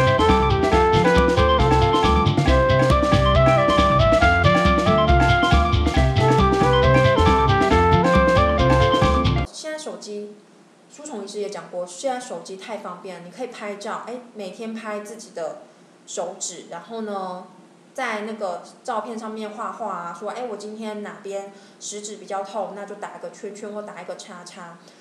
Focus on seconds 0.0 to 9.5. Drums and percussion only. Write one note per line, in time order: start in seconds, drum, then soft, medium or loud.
0.06 shekere loud
0.19 snare medium
0.28 kick medium
0.28 snare medium
0.28 high conga medium
0.28 low agogo medium
0.28 shekere medium
0.50 muted conga soft
0.50 shekere medium
0.61 snare medium
0.61 shekere soft
0.72 kick medium
0.72 snare medium
0.72 muted conga soft
0.72 low agogo medium
0.72 shekere medium
0.93 snare soft
0.93 muted conga soft
0.93 low conga medium
0.93 shekere loud
1.05 snare medium
1.05 low agogo medium
1.05 shekere soft
1.15 kick medium
1.15 high conga medium
1.15 shekere medium
1.28 snare medium
1.37 high conga medium
1.37 low agogo medium
1.37 shekere medium
1.49 shekere soft
1.59 kick medium
1.59 snare soft
1.59 muted conga soft
1.59 shekere medium
1.71 snare medium
1.71 low agogo medium
1.81 shekere loud
1.94 snare medium
1.94 shekere soft
2.03 kick loud
2.03 snare medium
2.03 high conga medium
2.03 low agogo medium
2.03 shekere medium
2.17 high conga medium
2.26 low conga medium
2.26 shekere medium
2.37 snare medium
2.37 low conga medium
2.46 kick medium
2.46 snare medium
2.46 low agogo medium
2.46 shekere medium
2.69 muted conga soft
2.69 shekere medium
2.79 snare medium
2.79 low agogo medium
2.90 kick loud
2.90 high conga loud
2.90 shekere medium
3.03 snare medium
3.12 snare medium
3.12 high conga medium
3.12 low agogo medium
3.12 shekere loud
3.35 kick medium
3.35 shekere medium
3.46 snare medium
3.46 low agogo medium
3.68 snare medium
3.78 kick medium
3.78 snare medium
3.78 high conga medium
3.78 low agogo medium
3.78 shekere medium
3.99 muted conga soft
3.99 shekere medium
4.12 snare medium
4.12 shekere soft
4.21 kick medium
4.21 snare medium
4.21 muted conga soft
4.21 low agogo medium
4.21 shekere medium
4.44 muted conga soft
4.44 low conga medium
4.44 shekere loud
4.55 snare medium
4.55 low agogo medium
4.65 kick loud
4.65 high conga loud
4.65 shekere medium
4.78 snare medium
4.86 high conga medium
4.86 low agogo medium
4.86 shekere loud
5.08 kick medium
5.08 muted conga soft
5.08 shekere medium
5.20 snare medium
5.20 low agogo medium
5.29 shekere loud
5.43 snare medium
5.51 kick medium
5.51 snare medium
5.51 high conga medium
5.51 low conga medium
5.51 low agogo medium
5.51 shekere medium
5.73 muted conga soft
5.73 shekere loud
5.84 snare medium
5.84 shekere soft
5.94 kick medium
5.94 snare medium
5.94 muted conga soft
5.94 low agogo medium
5.94 shekere medium
6.16 snare soft
6.16 muted conga soft
6.16 shekere loud
6.28 snare medium
6.28 low agogo medium
6.38 kick medium
6.38 high conga loud
6.38 shekere medium
6.52 snare medium
6.61 snare medium
6.61 high conga medium
6.61 low agogo medium
6.83 kick loud
6.83 muted conga soft
6.83 shekere medium
6.94 snare medium
6.94 low agogo medium
7.04 shekere loud
7.18 snare medium
7.26 kick medium
7.26 snare medium
7.26 high conga medium
7.26 low agogo medium
7.26 shekere medium
7.48 muted conga soft
7.48 shekere loud
7.60 snare medium
7.60 shekere soft
7.70 kick medium
7.70 snare medium
7.70 muted conga soft
7.70 low agogo medium
7.70 shekere medium
7.92 muted conga soft
7.92 low conga medium
7.92 shekere medium
8.04 snare medium
8.04 low agogo medium
8.14 kick medium
8.14 high conga loud
8.14 shekere medium
8.27 snare medium
8.36 high conga medium
8.36 low agogo medium
8.36 shekere loud
8.57 kick medium
8.57 muted conga soft
8.57 shekere medium
8.70 snare medium
8.70 low agogo medium
8.81 shekere loud
8.94 snare medium
9.02 kick medium
9.02 snare medium
9.02 high conga medium
9.02 low conga medium
9.02 low agogo medium
9.02 shekere medium
9.17 high tom medium
9.25 mid tom medium
9.25 muted conga soft
9.25 shekere loud
9.38 floor tom medium